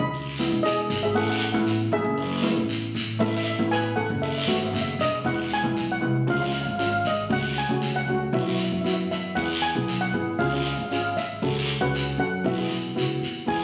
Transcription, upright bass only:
0.00 0.47 C#2 medium
0.52 0.86 E1 medium
0.90 1.16 G#1 medium
1.16 1.51 A1 loud
1.54 1.89 A1 medium
1.92 2.04 A1 medium
2.05 2.52 F#1 medium
2.56 2.91 A1 medium
2.94 3.22 A2 medium
3.21 3.55 A1 loud
3.59 3.93 A1 medium
3.97 4.09 A1 medium
4.10 4.45 F#1 medium
4.48 4.71 G#1 medium
4.73 4.97 F#1 medium
4.99 5.23 E1 medium
5.24 5.60 E1 medium
5.64 5.98 B1 medium
6.02 6.26 C2 medium
6.27 6.63 C#2 medium
6.66 7.01 G#1 medium
7.05 7.28 G#1 medium
7.30 7.66 C#2 medium
7.69 8.04 C#2 medium
8.06 8.30 C#2 medium
8.33 8.68 B1 medium
8.72 9.07 F#2 medium
9.11 9.34 F#2 medium
9.36 9.71 E2 medium
9.75 10.10 B1 loud
10.13 10.37 G#2 medium
10.39 10.74 C#2 medium
10.78 11.13 G#1 medium
11.16 11.40 G#1 medium
11.42 11.77 C#2 medium
11.81 12.16 C#2 medium
12.18 12.42 F#2 medium
12.44 12.68 B1 medium
12.71 12.94 B1 medium
12.97 13.20 C#2 medium
13.22 13.45 D#2 medium
13.48 13.64 E2 medium

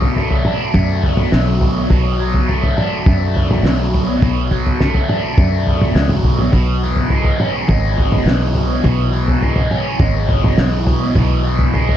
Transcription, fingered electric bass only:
0.00 0.71 B1 medium
0.75 1.29 F#2 medium
1.33 1.87 B1 loud
1.91 3.02 B1 medium
3.06 3.60 F#2 medium
3.63 4.17 B1 loud
4.22 5.33 B1 loud
5.37 5.91 F#2 medium
5.95 6.21 C#2 medium
6.23 6.50 B1 medium
6.54 7.65 B1 medium
7.69 8.22 G#1 medium
8.26 8.80 B1 loud
8.84 9.96 B1 medium
9.99 10.53 G#1 medium
10.58 11.12 B1 loud
11.15 11.97 B1 loud

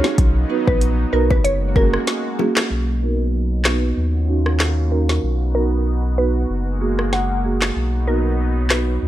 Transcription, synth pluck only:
0.67 0.76 B4 medium
1.13 1.24 A#4 medium
1.31 1.39 B4 medium
1.44 1.55 C#5 medium
1.76 1.87 A#4 medium
3.02 3.13 A#4 medium
3.65 3.85 B4 medium
4.92 5.03 A#4 medium
5.55 5.66 A#4 medium
6.18 6.37 B4 medium
7.13 7.59 F#5 medium
8.07 8.18 A#4 medium
8.71 8.90 B4 medium

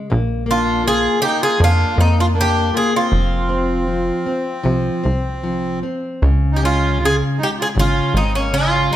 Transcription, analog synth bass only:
0.12 1.08 A#1 loud
1.60 1.85 F2 medium
1.98 2.72 F2 medium
3.12 4.11 F1 loud
4.65 4.90 C2 loud
5.05 5.82 C2 medium
6.22 7.23 C#2 loud
7.77 8.01 G#1 medium
8.14 8.89 G#1 medium

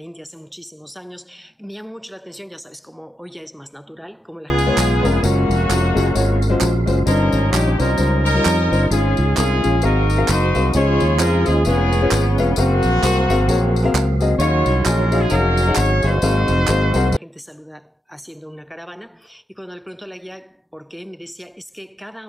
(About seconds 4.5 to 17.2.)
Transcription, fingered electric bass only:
4.50 4.70 C#2 loud
4.77 5.00 B1 loud
5.04 5.20 F1 medium
5.23 5.46 F#1 loud
5.49 5.66 F1 loud
5.69 5.92 F1 loud
5.96 6.12 F#1 loud
6.15 6.54 G#1 medium
6.61 6.84 A#1 loud
6.87 7.04 F#1 loud
7.07 7.29 G1 loud
7.33 7.50 G#1 loud
7.52 7.75 A#1 loud
7.80 7.96 C2 loud
7.99 8.38 C#2 medium
8.46 8.68 F2 loud
8.72 8.88 G1 loud
8.91 9.13 G#1 loud
9.18 9.34 C#2 loud
9.38 9.60 C2 loud
9.65 9.81 A#1 medium
9.84 10.22 G#1 loud
10.29 10.51 F#1 loud
10.55 10.72 C2 medium
10.75 10.97 C#2 loud
11.02 11.21 D#2 loud
11.21 11.43 F2 loud
11.48 11.64 D#2 medium
11.67 12.05 F1 loud
12.11 12.39 G#1 loud
12.39 12.55 F1 loud
12.58 12.80 F#1 loud
12.84 13.00 A#1 medium
13.03 13.25 C2 loud
13.29 13.45 G#1 medium
13.48 13.87 A#1 loud
13.94 14.33 C#2 loud
14.38 14.61 D#2 loud
14.66 14.83 C2 loud
14.86 15.24 A#1 loud
15.32 15.70 F1 loud
15.77 15.99 G#1 loud
16.04 16.20 G1 loud
16.22 16.45 G#1 loud
16.49 16.65 F1 loud
16.69 16.91 G#1 medium
16.95 17.11 C2 loud
17.13 17.17 G#1 loud

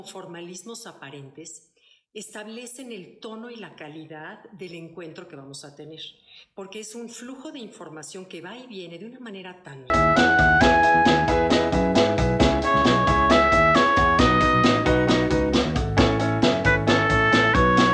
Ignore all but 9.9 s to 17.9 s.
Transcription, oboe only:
9.90 10.18 E5 medium
10.17 10.62 F#5 medium
10.61 11.28 G#5 loud
12.65 12.84 C#5 medium
12.87 13.33 C#5 medium
13.31 13.77 E5 loud
13.75 14.20 C#5 loud
14.19 14.86 D#5 medium
16.66 16.76 B4 medium
16.88 17.56 A4 medium
17.54 17.94 C#5 loud

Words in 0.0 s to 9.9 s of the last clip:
formalismos aparentes establecen el tono y la calidad del encuentro que vamos a tener, porque es un flujo de información que va y viene de una manera tan